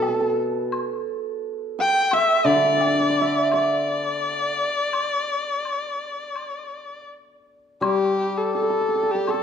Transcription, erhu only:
Already playing: A4
1.81 G5
2.14 E5
2.47 D5
3.55 D5
7.84 G4
8.38 A4
8.56 A4
9.11 G4
9.30 A4

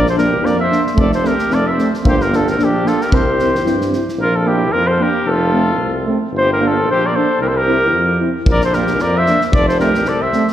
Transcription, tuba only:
Already playing: A#1
0.41 F2
0.96 F1
1.49 F1
2.04 G1
2.58 A#1
3.12 C2
3.65 G2
4.18 A#1
4.73 F2
5.26 F1
5.80 C2
6.33 G1
6.87 A#1
7.40 C2
7.93 F2
8.46 A#1
9.00 F2
9.50 F1
10.04 C2

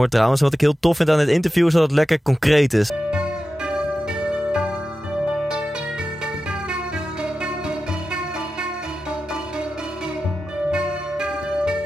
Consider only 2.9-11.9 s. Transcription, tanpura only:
Already playing: D2 A2 D3
3.35 D2
3.97 A2
4.56 A2
5.18 D3
5.78 D3
6.38 D2
7.00 A2
7.61 D3
8.22 D3
8.84 D2
9.44 A2
10.03 D3
10.63 D3
11.22 D2

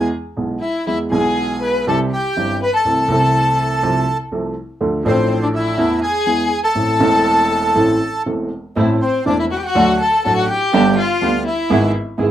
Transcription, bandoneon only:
0.62 E4 E5
0.87 E4 E5
1.12 G#4 G#5
1.62 B4 B5
1.87 A4 A5
2.13 G4 G5
2.63 B4 B5
2.75 A4 A5
5.06 C4 C5
5.42 D4 D5
5.55 E4 E5
6.03 G#4 G#5
6.64 A4 A5
9.02 C4 C5
9.26 D4 D5
9.40 E4 E5
9.52 F#4 F#5
9.59 G5
9.66 F#4 F#5
10.01 A4 A5
10.25 A4 A5
10.38 F#4 F#5
10.50 G4 G5
10.99 F4 F5
11.47 E4 E5

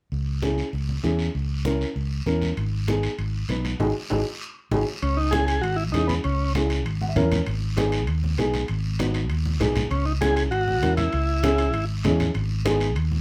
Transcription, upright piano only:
0.42 C#4 E4 G#4
1.03 C#4 E4 G#4
1.65 C#4 E4 A#4
2.26 C#4 E4 A#4
2.87 B3 D#4 G#4
3.49 B3 D#4 B4
3.80 D#4 F#4 G#4
4.11 D#4 F#4 G#4
4.72 D#4 F#4 G#4
5.33 C#4 E4 G#4
5.94 C#4 E4 G#4
6.55 C#4 E4 G#4
7.02 F#5
7.09 E5
7.15 C#4 E4 A#4 C#5
7.76 B3 D#4 G#4
8.38 B3 D#4 G#4
8.99 B3 D#4 F#4
9.60 B3 D#4 G#4
10.21 C#4 E4 G#4
10.82 C#4 E4 A#4
11.43 C#4 E4 G#4
12.04 C#4 E4 G#4
12.65 B3 D#4 G#4

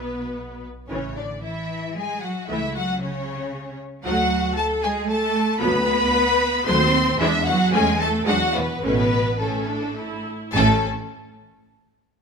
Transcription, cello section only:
Already playing: B2
0.91 C#3
1.17 D3
1.44 E3
1.96 G#3
2.23 F#3
2.48 E3
2.75 F#3
3.01 C#3
4.05 F#3
4.57 A3
4.83 G#3
5.09 A3
5.61 B3
6.67 C4
7.20 E3
7.48 F#3
7.75 G#3
8.02 A3
8.29 F#3
8.57 B2
8.85 B2
9.42 A2
10.56 A3

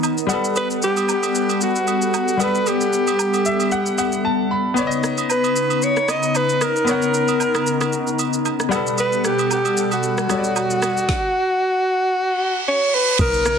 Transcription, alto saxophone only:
0.57 B4
0.84 G4
1.63 F#4
2.42 B4
2.68 G4
5.31 B4
5.84 C#5
6.10 D#5
6.36 B4
6.63 A#4
9.00 B4
9.26 G4
9.52 G4
9.93 F#4
12.68 C#5
12.94 B4
13.21 A#4

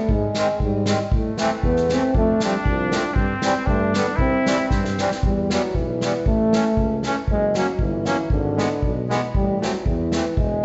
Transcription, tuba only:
0.09 G#2
0.60 G#2
1.12 A2
1.63 E2
2.14 F2
2.65 C2
3.16 G2
3.67 G2
4.19 C2
4.71 G2
5.23 E2
5.74 B1
6.26 A1
6.77 C#2
7.28 F#1
7.78 G1
8.30 G#1
8.82 B1
9.34 A1
9.85 E2
10.37 E1

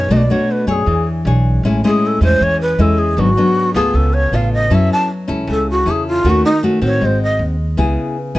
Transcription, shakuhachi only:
Already playing: C#5
0.12 D#5
0.17 D5
0.31 C#5
0.51 B4
0.69 A4
0.73 G#4
1.85 G#4
2.06 A4
2.24 C5
2.43 C#5
2.62 B4
2.81 A4
2.98 G#4
3.20 F#4
3.74 G#4
3.95 A4
4.14 C#5
4.35 F5
4.54 D#5
4.74 E5
4.93 A5
5.51 A4
5.71 F#4
5.91 G#4
6.07 F4
6.30 F#4
6.45 D#4
6.85 C#5
7.05 C5
7.23 D#5

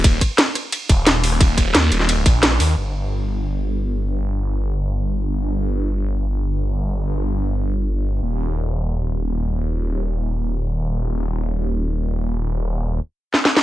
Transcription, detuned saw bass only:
0.04 D#1
0.89 D#1
1.75 D#2
1.92 D#1
2.26 A#1
2.60 D#2
2.77 G1
8.22 D#1

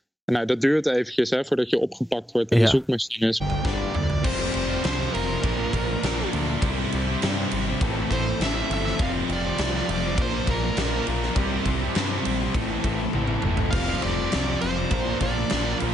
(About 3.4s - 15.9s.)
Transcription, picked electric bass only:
Already playing: G1
3.65 G1
3.95 D2
4.25 F1
4.55 F1
4.85 C2
5.14 F1
5.44 A#1
5.74 A#1
6.03 A#1
6.34 D2
6.62 C2
6.93 C2
7.23 G2
7.52 G#1
7.82 A1
8.11 A1
8.40 A1
8.70 G1
8.99 F1
9.29 F1
9.59 C2
9.88 F1
10.18 A#1
10.48 A#1
10.77 A#1
11.08 A#1
11.36 C2
11.66 C2
11.96 G2
12.26 A#1
12.55 A1
12.85 A1
13.14 A1
13.44 G1
13.73 F1
14.04 F1
14.34 C2
14.63 F1
14.91 A#1
15.21 A#1
15.52 A#1
15.82 A#1

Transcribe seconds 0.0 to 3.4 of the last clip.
Nou, dat duurt eventjes hè, voordat je opgepakt wordt in de zoekmachines.